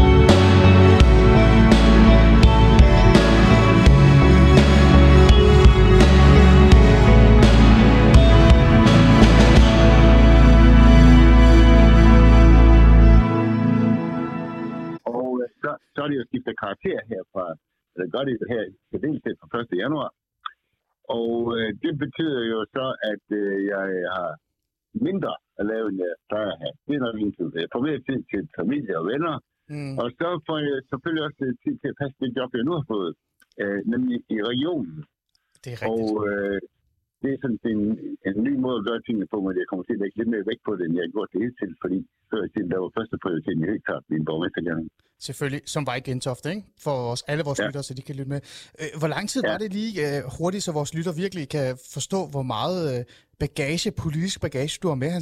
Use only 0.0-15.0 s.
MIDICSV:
0, 0, Header, 1, 5, 480
1, 0, Start_track
1, 0, Key_signature, 3, "major"
1, 0, Tempo, 714286
1, 675, Time_signature, 4, 2, 24, 8
1, 10071, End_track
2, 0, Start_track
2, 0, Title_t, "Clean electric guitar"
2, 0, Program_c, 0, 27
2, 0, Note_on_c, 0, 54, 75
2, 0, Note_on_c, 0, 61, 62
2, 0, Note_on_c, 0, 66, 64
2, 0, Note_on_c, 0, 69, 70
2, 189, Note_off_c, 0, 61, 0
2, 192, Note_on_c, 0, 61, 62
2, 432, Note_off_c, 0, 66, 0
2, 434, Note_on_c, 0, 66, 65
2, 674, Note_on_c, 0, 45, 80
2, 913, Note_off_c, 0, 66, 0
2, 916, Note_on_c, 0, 64, 56
2, 936, Note_off_c, 0, 54, 0
2, 1153, Note_off_c, 0, 61, 0
2, 1155, Note_on_c, 0, 61, 61
2, 1389, Note_off_c, 0, 64, 0
2, 1397, Note_on_c, 0, 64, 59
2, 1632, Note_off_c, 0, 69, 0
2, 1635, Note_on_c, 0, 69, 72
2, 1872, Note_off_c, 0, 64, 0
2, 1875, Note_on_c, 0, 62, 58
2, 1998, Note_off_c, 0, 62, 0
2, 1998, Note_on_c, 0, 64, 58
2, 2109, Note_off_c, 0, 61, 0
2, 2112, Note_on_c, 0, 61, 62
2, 2345, Note_off_c, 0, 64, 0
2, 2353, Note_on_c, 0, 64, 62
2, 2593, Note_off_c, 0, 45, 0
2, 2596, Note_on_c, 0, 49, 87
2, 2642, Note_off_c, 0, 64, 0
2, 2643, Note_off_c, 0, 69, 0
2, 2833, Note_on_c, 0, 66, 56
2, 3070, Note_off_c, 0, 61, 0
2, 3073, Note_on_c, 0, 61, 64
2, 3306, Note_off_c, 0, 66, 0
2, 3314, Note_on_c, 0, 66, 58
2, 3556, Note_on_c, 0, 68, 77
2, 3788, Note_off_c, 0, 66, 0
2, 3796, Note_on_c, 0, 66, 57
2, 4031, Note_off_c, 0, 61, 0
2, 4034, Note_on_c, 0, 61, 61
2, 4265, Note_off_c, 0, 66, 0
2, 4273, Note_on_c, 0, 66, 61
2, 4510, Note_off_c, 0, 49, 0
2, 4512, Note_on_c, 0, 45, 89
2, 4562, Note_off_c, 0, 66, 0
2, 4563, Note_off_c, 0, 68, 0
2, 4753, Note_on_c, 0, 59, 62
2, 4773, Note_off_c, 0, 61, 0
2, 4994, Note_on_c, 0, 61, 64
2, 5231, Note_off_c, 0, 59, 0
2, 5233, Note_on_c, 0, 59, 61
2, 5475, Note_on_c, 0, 64, 72
2, 5710, Note_off_c, 0, 59, 0
2, 5712, Note_on_c, 0, 59, 60
2, 5951, Note_off_c, 0, 61, 0
2, 5954, Note_on_c, 0, 61, 66
2, 6189, Note_off_c, 0, 59, 0
2, 6192, Note_on_c, 0, 59, 59
2, 6405, Note_off_c, 0, 45, 0
2, 6413, Note_on_c, 0, 45, 81
2, 6433, Note_on_c, 0, 57, 85
2, 6447, Note_off_c, 0, 61, 0
2, 6449, Note_on_c, 0, 61, 79
2, 6462, Note_off_c, 0, 59, 0
2, 6465, Note_on_c, 0, 59, 93
2, 6476, Note_off_c, 0, 64, 0
2, 6478, Note_on_c, 0, 64, 89
2, 9352, Note_off_c, 0, 45, 0
2, 9362, Note_off_c, 0, 57, 0
2, 9370, Note_off_c, 0, 61, 0
2, 9378, Note_off_c, 0, 59, 0
2, 9384, Note_off_c, 0, 64, 0
2, 10071, End_track
3, 0, Start_track
3, 0, Title_t, "Ambient pad"
3, 0, Program_c, 1, 92
3, 0, Note_on_c, 1, 49, 83
3, 0, Note_on_c, 1, 54, 71
3, 0, Note_on_c, 1, 57, 67
3, 0, Note_on_c, 1, 66, 62
3, 0, Note_on_c, 1, 69, 87
3, 650, Note_off_c, 1, 54, 0
3, 653, Note_off_c, 1, 69, 0
3, 654, Note_off_c, 1, 66, 0
3, 669, Note_on_c, 1, 64, 71
3, 670, Note_on_c, 1, 66, 80
3, 672, Note_on_c, 1, 54, 68
3, 2566, Note_off_c, 1, 57, 0
3, 2569, Note_off_c, 1, 49, 0
3, 2573, Note_off_c, 1, 64, 0
3, 2588, Note_on_c, 1, 49, 79
3, 2588, Note_on_c, 1, 68, 85
3, 2589, Note_on_c, 1, 56, 70
3, 4486, Note_off_c, 1, 66, 0
3, 4487, Note_off_c, 1, 54, 0
3, 4492, Note_off_c, 1, 49, 0
3, 4492, Note_off_c, 1, 68, 0
3, 4493, Note_off_c, 1, 56, 0
3, 4511, Note_on_c, 1, 52, 66
3, 4511, Note_on_c, 1, 57, 70
3, 4512, Note_on_c, 1, 59, 77
3, 4512, Note_on_c, 1, 64, 86
3, 4514, Note_on_c, 1, 49, 77
3, 6414, Note_off_c, 1, 52, 0
3, 6414, Note_off_c, 1, 57, 0
3, 6414, Note_off_c, 1, 59, 0
3, 6414, Note_off_c, 1, 64, 0
3, 6415, Note_off_c, 1, 49, 0
3, 6436, Note_on_c, 1, 57, 73
3, 6437, Note_on_c, 1, 64, 78
3, 6438, Note_on_c, 1, 49, 73
3, 6438, Note_on_c, 1, 52, 73
3, 6439, Note_on_c, 1, 59, 66
3, 8866, Note_off_c, 1, 57, 0
3, 8866, Note_off_c, 1, 64, 0
3, 8867, Note_off_c, 1, 49, 0
3, 8867, Note_off_c, 1, 52, 0
3, 8868, Note_off_c, 1, 59, 0
3, 10071, End_track
4, 0, Start_track
4, 0, Title_t, "Analog synth bass"
4, 0, Program_c, 2, 38
4, 0, Note_on_c, 2, 37, 80
4, 165, Note_off_c, 2, 37, 0
4, 193, Note_on_c, 2, 42, 110
4, 405, Note_off_c, 2, 42, 0
4, 428, Note_on_c, 2, 42, 99
4, 642, Note_off_c, 2, 42, 0
4, 673, Note_on_c, 2, 33, 105
4, 885, Note_off_c, 2, 33, 0
4, 906, Note_on_c, 2, 33, 95
4, 1121, Note_off_c, 2, 33, 0
4, 1152, Note_on_c, 2, 33, 101
4, 1364, Note_off_c, 2, 33, 0
4, 1391, Note_on_c, 2, 33, 96
4, 1604, Note_off_c, 2, 33, 0
4, 1634, Note_on_c, 2, 33, 102
4, 1846, Note_off_c, 2, 33, 0
4, 1874, Note_on_c, 2, 30, 105
4, 2085, Note_off_c, 2, 30, 0
4, 2116, Note_on_c, 2, 33, 104
4, 2327, Note_off_c, 2, 33, 0
4, 2355, Note_on_c, 2, 33, 93
4, 2566, Note_off_c, 2, 33, 0
4, 2595, Note_on_c, 2, 37, 96
4, 2806, Note_off_c, 2, 37, 0
4, 2834, Note_on_c, 2, 37, 106
4, 3045, Note_off_c, 2, 37, 0
4, 3074, Note_on_c, 2, 37, 100
4, 3285, Note_off_c, 2, 37, 0
4, 3316, Note_on_c, 2, 37, 96
4, 3527, Note_off_c, 2, 37, 0
4, 3554, Note_on_c, 2, 37, 94
4, 3766, Note_off_c, 2, 37, 0
4, 3793, Note_on_c, 2, 32, 85
4, 4033, Note_on_c, 2, 37, 102
4, 4043, Note_off_c, 2, 32, 0
4, 4245, Note_off_c, 2, 37, 0
4, 4272, Note_on_c, 2, 37, 95
4, 4484, Note_off_c, 2, 37, 0
4, 4513, Note_on_c, 2, 33, 103
4, 4725, Note_off_c, 2, 33, 0
4, 4753, Note_on_c, 2, 33, 94
4, 4965, Note_off_c, 2, 33, 0
4, 4989, Note_on_c, 2, 33, 120
4, 5203, Note_off_c, 2, 33, 0
4, 5234, Note_on_c, 2, 33, 96
4, 5445, Note_off_c, 2, 33, 0
4, 5471, Note_on_c, 2, 33, 91
4, 5684, Note_off_c, 2, 33, 0
4, 5710, Note_on_c, 2, 28, 80
4, 5923, Note_off_c, 2, 28, 0
4, 5947, Note_on_c, 2, 33, 99
4, 6162, Note_off_c, 2, 33, 0
4, 6188, Note_on_c, 2, 33, 103
4, 6402, Note_off_c, 2, 33, 0
4, 6429, Note_on_c, 2, 33, 98
4, 8863, Note_off_c, 2, 33, 0
4, 10071, End_track
5, 0, Start_track
5, 0, Title_t, "Drums"
5, 193, Note_on_c, 9, 51, 61
5, 194, Note_on_c, 9, 38, 118
5, 194, Note_on_c, 9, 54, 78
5, 260, Note_off_c, 9, 51, 0
5, 261, Note_off_c, 9, 54, 0
5, 262, Note_off_c, 9, 38, 0
5, 673, Note_on_c, 9, 36, 116
5, 674, Note_on_c, 9, 51, 70
5, 741, Note_off_c, 9, 36, 0
5, 741, Note_off_c, 9, 51, 0
5, 1153, Note_on_c, 9, 38, 108
5, 1154, Note_on_c, 9, 51, 59
5, 1155, Note_on_c, 9, 54, 60
5, 1220, Note_off_c, 9, 38, 0
5, 1221, Note_off_c, 9, 51, 0
5, 1222, Note_off_c, 9, 54, 0
5, 1633, Note_on_c, 9, 51, 57
5, 1635, Note_on_c, 9, 36, 86
5, 1700, Note_off_c, 9, 51, 0
5, 1702, Note_off_c, 9, 36, 0
5, 1875, Note_on_c, 9, 36, 102
5, 1942, Note_off_c, 9, 36, 0
5, 2115, Note_on_c, 9, 51, 63
5, 2116, Note_on_c, 9, 38, 114
5, 2116, Note_on_c, 9, 54, 67
5, 2182, Note_off_c, 9, 51, 0
5, 2183, Note_off_c, 9, 54, 0
5, 2184, Note_off_c, 9, 38, 0
5, 2595, Note_on_c, 9, 36, 97
5, 2595, Note_on_c, 9, 51, 71
5, 2662, Note_off_c, 9, 51, 0
5, 2663, Note_off_c, 9, 36, 0
5, 3072, Note_on_c, 9, 38, 108
5, 3073, Note_on_c, 9, 51, 62
5, 3074, Note_on_c, 9, 54, 67
5, 3139, Note_off_c, 9, 38, 0
5, 3140, Note_off_c, 9, 51, 0
5, 3141, Note_off_c, 9, 54, 0
5, 3553, Note_on_c, 9, 51, 55
5, 3556, Note_on_c, 9, 36, 89
5, 3620, Note_off_c, 9, 51, 0
5, 3623, Note_off_c, 9, 36, 0
5, 3795, Note_on_c, 9, 36, 99
5, 3862, Note_off_c, 9, 36, 0
5, 4034, Note_on_c, 9, 51, 67
5, 4036, Note_on_c, 9, 38, 118
5, 4036, Note_on_c, 9, 54, 67
5, 4101, Note_off_c, 9, 51, 0
5, 4103, Note_off_c, 9, 38, 0
5, 4103, Note_off_c, 9, 54, 0
5, 4513, Note_on_c, 9, 51, 68
5, 4515, Note_on_c, 9, 36, 102
5, 4580, Note_off_c, 9, 51, 0
5, 4582, Note_off_c, 9, 36, 0
5, 4991, Note_on_c, 9, 38, 110
5, 4992, Note_on_c, 9, 51, 59
5, 4993, Note_on_c, 9, 54, 62
5, 5058, Note_off_c, 9, 38, 0
5, 5059, Note_off_c, 9, 51, 0
5, 5060, Note_off_c, 9, 54, 0
5, 5471, Note_on_c, 9, 51, 61
5, 5473, Note_on_c, 9, 36, 87
5, 5538, Note_off_c, 9, 51, 0
5, 5540, Note_off_c, 9, 36, 0
5, 5712, Note_on_c, 9, 36, 101
5, 5780, Note_off_c, 9, 36, 0
5, 5952, Note_on_c, 9, 38, 60
5, 6019, Note_off_c, 9, 38, 0
5, 6194, Note_on_c, 9, 38, 84
5, 6261, Note_off_c, 9, 38, 0
5, 6310, Note_on_c, 9, 38, 88
5, 6377, Note_off_c, 9, 38, 0
5, 6430, Note_on_c, 9, 38, 99
5, 6430, Note_on_c, 9, 55, 87
5, 6431, Note_on_c, 9, 36, 98
5, 6497, Note_off_c, 9, 38, 0
5, 6497, Note_off_c, 9, 55, 0
5, 6498, Note_off_c, 9, 36, 0
5, 10071, End_track
0, 0, End_of_file